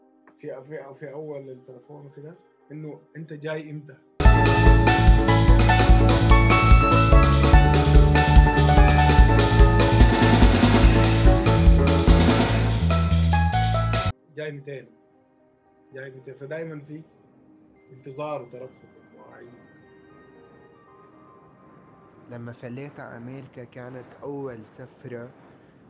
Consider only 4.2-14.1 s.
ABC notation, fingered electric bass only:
X:1
M:4/4
L:1/16
Q:"Swing 16ths" 1/4=146
K:A
V:1 name="Fingered electric bass" clef=bass
A,,,3 A,,,4 A,,,2 z A,,,2 A,,,4 | A,,,3 A,,,4 A,,,2 z A,,,2 C,,4 | D,,3 D,,4 D,,2 z D,,2 D,,4 | A,,,3 A,,,4 A,,,2 z A,,,2 F,,,2 G,,,2 |
A,,,6 A,,, E,,4- E,, E,,2 A,,,2 | A,,,3 E,,3 E,,4 A,,,4- A,,, F,,, |]